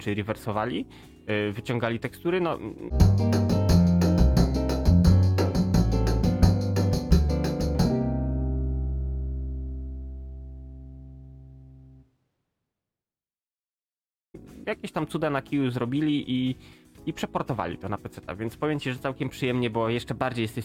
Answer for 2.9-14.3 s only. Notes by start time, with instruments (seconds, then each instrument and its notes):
Already playing: nylon-string guitar A#3 D#4 G4
3.00 nylon-string guitar G2, upright bass G2, pandeiro
3.18 nylon-string guitar A#3 D#4 G4, pandeiro
3.33 pandeiro
3.49 upright bass G2, nylon-string guitar C4 D#4 A4, pandeiro
3.69 upright bass F2, nylon-string guitar F3, pandeiro
3.87 pandeiro
4.01 nylon-string guitar C4 D#4 A4, pandeiro
4.18 upright bass C2, pandeiro
4.37 upright bass C2, nylon-string guitar C3, pandeiro
4.54 nylon-string guitar C4 D#4 A4, pandeiro
4.69 pandeiro
4.85 upright bass F2, pandeiro
5.04 upright bass F#2, nylon-string guitar F#3 C4 D4 A4, pandeiro
5.23 pandeiro
5.38 nylon-string guitar C4 D4 A4, pandeiro
5.55 upright bass F#2, pandeiro
5.74 upright bass A1, nylon-string guitar F#3, pandeiro
5.92 nylon-string guitar C4 D4 A4, pandeiro
6.07 pandeiro
6.23 upright bass F#2, nylon-string guitar F3 B3 D4, pandeiro
6.42 upright bass G2, nylon-string guitar G2, pandeiro
6.61 pandeiro
6.76 nylon-string guitar F3 B3 D4, pandeiro
6.91 upright bass D2, pandeiro
7.11 upright bass D2, nylon-string guitar D3, pandeiro
7.29 nylon-string guitar F3 B3 D4, pandeiro
7.44 pandeiro
7.60 upright bass D2, pandeiro
7.75 nylon-string guitar C3
7.79 upright bass C2, nylon-string guitar A#3, pandeiro
7.85 nylon-string guitar D#4
7.90 nylon-string guitar G4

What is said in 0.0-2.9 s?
czy rewersowali, e, wyciągali tekstury, no